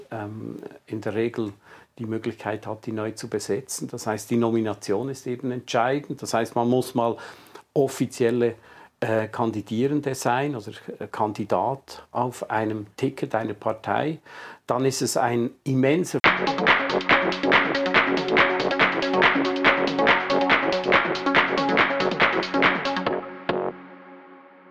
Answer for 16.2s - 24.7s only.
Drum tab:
HH |x-oxx-oxx-oxx-ox|x-oxx-oxxooxx-ox|x-oxx-oxx-oxx-ox|x-oxx-oxxooxx-ox|
TB |xxxxxxxxxxxxxxxx|xxxxxxxxxxxxxxxx|xxxxxxxxxxxxxxxx|xxxxxxxxxxxxxxxx|
CP |x---x---x---x---|x---x---x---x---|x---x---x---x---|x---x---x---x---|
T2 |--o----------o--|--o----------o--|--o----------o--|--o----o-----o--|
BD |o---o---o---o---|o---o-o-o---o---|o---o---o---o---|o---o-o-o---o---|

HH |----------------|
TB |----------------|
CP |----------------|
T2 |----------------|
BD |o---o-----------|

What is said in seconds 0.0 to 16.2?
ähm, in der Regel die Möglichkeit hat, die neu zu besetzen. Das heißt, die Nomination ist eben entscheidend. Das heißt, man muss mal offizielle äh, Kandidierende sein oder äh, Kandidat auf einem Ticket einer Partei, dann ist es ein immenser